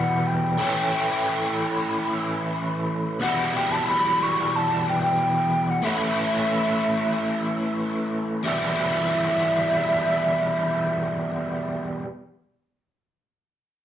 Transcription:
0, 0, Header, 1, 3, 480
1, 0, Start_track
1, 0, Tempo, 655022
1, 423, Time_signature, 4, 2, 24, 8
1, 10143, End_track
2, 0, Start_track
2, 0, Title_t, "Flute"
2, 0, Program_c, 0, 73
2, 0, Note_on_c, 0, 78, 74
2, 198, Note_on_c, 0, 79, 84
2, 209, Note_off_c, 0, 78, 0
2, 1634, Note_off_c, 0, 79, 0
2, 2355, Note_on_c, 0, 78, 77
2, 2610, Note_on_c, 0, 79, 81
2, 2621, Note_off_c, 0, 78, 0
2, 2724, Note_on_c, 0, 81, 88
2, 2735, Note_off_c, 0, 79, 0
2, 2836, Note_off_c, 0, 81, 0
2, 2846, Note_on_c, 0, 83, 95
2, 3098, Note_on_c, 0, 85, 89
2, 3109, Note_off_c, 0, 83, 0
2, 3339, Note_on_c, 0, 81, 91
2, 3350, Note_off_c, 0, 85, 0
2, 3564, Note_off_c, 0, 81, 0
2, 3581, Note_on_c, 0, 79, 78
2, 3678, Note_off_c, 0, 79, 0
2, 3681, Note_on_c, 0, 79, 82
2, 4181, Note_on_c, 0, 78, 72
2, 4192, Note_off_c, 0, 79, 0
2, 4288, Note_on_c, 0, 76, 72
2, 4299, Note_off_c, 0, 78, 0
2, 4314, Note_on_c, 0, 78, 53
2, 4325, Note_off_c, 0, 76, 0
2, 4378, Note_on_c, 0, 76, 79
2, 4389, Note_off_c, 0, 78, 0
2, 5711, Note_off_c, 0, 76, 0
2, 6187, Note_on_c, 0, 76, 87
2, 8661, Note_off_c, 0, 76, 0
2, 10143, End_track
3, 0, Start_track
3, 0, Title_t, "Overdriven electric guitar"
3, 0, Program_c, 1, 29
3, 0, Note_on_c, 1, 40, 65
3, 0, Note_on_c, 1, 47, 83
3, 0, Note_on_c, 1, 52, 76
3, 0, Note_on_c, 1, 55, 80
3, 0, Note_on_c, 1, 59, 77
3, 0, Note_on_c, 1, 64, 90
3, 409, Note_off_c, 1, 40, 0
3, 409, Note_off_c, 1, 47, 0
3, 416, Note_off_c, 1, 55, 0
3, 417, Note_off_c, 1, 59, 0
3, 422, Note_on_c, 1, 45, 76
3, 425, Note_off_c, 1, 52, 0
3, 428, Note_on_c, 1, 52, 81
3, 431, Note_on_c, 1, 57, 76
3, 434, Note_on_c, 1, 61, 77
3, 436, Note_off_c, 1, 64, 0
3, 439, Note_on_c, 1, 64, 90
3, 2333, Note_off_c, 1, 45, 0
3, 2337, Note_off_c, 1, 57, 0
3, 2339, Note_off_c, 1, 61, 0
3, 2347, Note_on_c, 1, 40, 79
3, 2350, Note_off_c, 1, 52, 0
3, 2352, Note_on_c, 1, 47, 77
3, 2353, Note_on_c, 1, 52, 77
3, 2363, Note_on_c, 1, 55, 72
3, 2364, Note_on_c, 1, 59, 78
3, 2367, Note_off_c, 1, 64, 0
3, 2370, Note_on_c, 1, 64, 85
3, 4254, Note_off_c, 1, 40, 0
3, 4257, Note_off_c, 1, 47, 0
3, 4262, Note_off_c, 1, 55, 0
3, 4263, Note_off_c, 1, 59, 0
3, 4265, Note_on_c, 1, 45, 69
3, 4270, Note_off_c, 1, 52, 0
3, 4272, Note_on_c, 1, 52, 78
3, 4275, Note_on_c, 1, 57, 74
3, 4279, Note_on_c, 1, 61, 75
3, 4288, Note_off_c, 1, 64, 0
3, 4291, Note_on_c, 1, 64, 80
3, 6171, Note_off_c, 1, 45, 0
3, 6174, Note_off_c, 1, 52, 0
3, 6176, Note_off_c, 1, 57, 0
3, 6178, Note_off_c, 1, 61, 0
3, 6178, Note_on_c, 1, 40, 71
3, 6184, Note_off_c, 1, 64, 0
3, 6186, Note_on_c, 1, 47, 71
3, 6192, Note_on_c, 1, 52, 81
3, 6194, Note_on_c, 1, 55, 86
3, 6205, Note_on_c, 1, 59, 81
3, 6208, Note_on_c, 1, 64, 84
3, 8812, Note_off_c, 1, 40, 0
3, 8821, Note_off_c, 1, 47, 0
3, 8827, Note_off_c, 1, 52, 0
3, 8829, Note_off_c, 1, 55, 0
3, 8839, Note_off_c, 1, 59, 0
3, 8843, Note_off_c, 1, 64, 0
3, 10143, End_track
0, 0, End_of_file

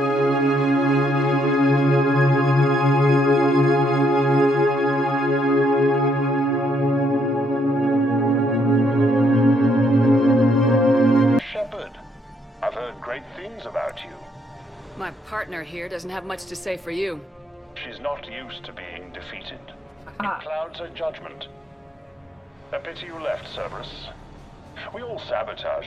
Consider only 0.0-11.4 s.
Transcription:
0, 0, Header, 1, 2, 480
1, 0, Start_track
1, 0, Key_signature, -5, "minor"
1, 0, Tempo, 500000
1, 10932, End_track
2, 0, Start_track
2, 0, Title_t, "Ambient pad"
2, 0, Program_c, 0, 92
2, 0, Note_on_c, 0, 49, 75
2, 0, Note_on_c, 0, 61, 76
2, 0, Note_on_c, 0, 63, 65
2, 0, Note_on_c, 0, 65, 69
2, 0, Note_on_c, 0, 68, 85
2, 0, Note_on_c, 0, 77, 78
2, 0, Note_on_c, 0, 80, 65
2, 501, Note_off_c, 0, 63, 0
2, 1341, Note_off_c, 0, 77, 0
2, 6021, Note_on_c, 0, 46, 74
2, 6022, Note_off_c, 0, 49, 0
2, 6260, Note_on_c, 0, 58, 93
2, 7353, Note_on_c, 0, 72, 88
2, 8169, Note_off_c, 0, 65, 0
2, 9146, Note_off_c, 0, 80, 0
2, 10932, Note_off_c, 0, 46, 0
2, 10932, Note_off_c, 0, 58, 0
2, 10932, Note_off_c, 0, 61, 0
2, 10932, Note_off_c, 0, 68, 0
2, 10932, Note_off_c, 0, 72, 0
2, 10932, End_track
0, 0, End_of_file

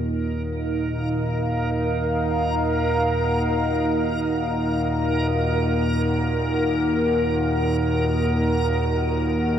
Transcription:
0, 0, Header, 1, 4, 480
1, 0, Start_track
1, 0, Key_signature, -6, "minor"
1, 0, Tempo, 500000
1, 9201, End_track
2, 0, Start_track
2, 0, Title_t, "Ambient pad"
2, 0, Program_c, 0, 92
2, 0, Note_on_c, 0, 63, 86
2, 0, Note_on_c, 0, 70, 80
2, 0, Note_on_c, 0, 77, 84
2, 0, Note_on_c, 0, 78, 71
2, 7331, Note_on_c, 0, 75, 96
2, 7605, Note_off_c, 0, 77, 0
2, 9201, Note_off_c, 0, 63, 0
2, 9201, Note_off_c, 0, 70, 0
2, 9201, Note_off_c, 0, 75, 0
2, 9201, Note_off_c, 0, 78, 0
2, 9201, End_track
3, 0, Start_track
3, 0, Title_t, "Synth texture"
3, 0, Program_c, 1, 99
3, 0, Note_on_c, 1, 70, 84
3, 9201, Note_off_c, 1, 70, 0
3, 9201, End_track
4, 0, Start_track
4, 0, Title_t, "Synth drone"
4, 0, Program_c, 2, 95
4, 0, Note_on_c, 2, 39, 72
4, 0, Note_on_c, 2, 46, 65
4, 9201, Note_off_c, 2, 39, 0
4, 9201, Note_off_c, 2, 46, 0
4, 9201, End_track
0, 0, End_of_file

